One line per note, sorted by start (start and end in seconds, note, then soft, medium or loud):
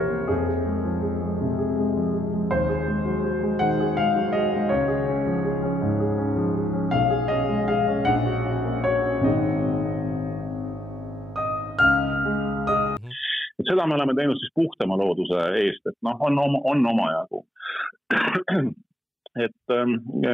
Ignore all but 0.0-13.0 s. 0.00 0.26 C2 soft
0.00 0.31 E3 soft
0.00 0.10 A#3 soft
0.00 0.31 G4 soft
0.00 0.29 A#4 medium
0.00 0.31 C5 medium
0.00 0.31 C#5 medium
0.10 0.29 A#3 soft
0.28 2.46 F2 medium
0.28 0.45 G#4 medium
0.46 0.76 G#4 soft
0.66 0.95 G#3 soft
0.85 1.14 F3 soft
1.02 1.32 G#4 soft
1.22 1.51 G#3 soft
1.41 1.70 C3 soft
1.59 1.88 G#4 soft
1.78 2.07 G#3 soft
1.97 2.25 F3 soft
2.14 2.43 G#4 soft
2.33 2.51 G#3 soft
2.51 4.66 D#2 medium
2.51 3.61 C5 medium
2.69 2.98 G#4 medium
2.88 3.17 G#3 soft
3.06 3.35 F#3 soft
3.24 3.53 G#4 soft
3.43 3.72 G#3 soft
3.59 3.90 D#3 medium
3.59 3.96 F#5 loud
3.80 4.08 G#4 medium
3.97 4.26 G#3 soft
3.97 4.33 F5 medium
4.16 4.44 F#3 soft
4.33 4.63 G#4 soft
4.33 4.69 D#5 medium
4.53 4.70 G#3 medium
4.69 6.88 C#2 medium
4.69 6.54 C#5 medium
4.88 5.18 G#4 medium
5.08 5.37 C#4 medium
5.26 5.55 F3 soft
5.44 5.73 G#4 medium
5.63 5.91 C#4 medium
5.82 6.10 G#2 soft
6.00 6.29 G#4 medium
6.18 6.47 C#4 soft
6.36 6.65 F3 soft
6.55 6.84 G#4 soft
6.73 6.91 C#4 soft
6.91 8.03 B1 medium
6.91 7.29 F5 loud
7.10 7.40 G#4 medium
7.28 7.60 C#4 soft
7.28 7.67 D#5 medium
7.49 7.79 G#3 soft
7.68 7.99 G#4 soft
7.68 8.06 F5 medium
7.87 8.06 C#4 medium
8.05 9.23 A#1 medium
8.05 8.85 F#5 loud
8.26 8.58 F#4 medium
8.44 8.77 C#4 soft
8.65 8.97 A#3 soft
8.84 9.18 F#4 soft
8.84 9.25 C#5 medium
9.05 9.26 C#4 soft
9.21 11.74 G#1 soft
9.21 11.75 C4 soft
9.21 11.76 D#4 soft
9.21 10.50 D#5 medium
9.25 11.76 G#4 soft
11.36 11.78 D#5 medium
11.36 11.80 D#6 medium
11.79 12.97 C#2 medium
11.79 12.64 F5 medium
11.79 12.67 F6 loud
12.25 12.94 G#3 medium
12.67 12.97 G#4 soft
12.67 12.97 D#5 medium
12.67 12.97 D#6 loud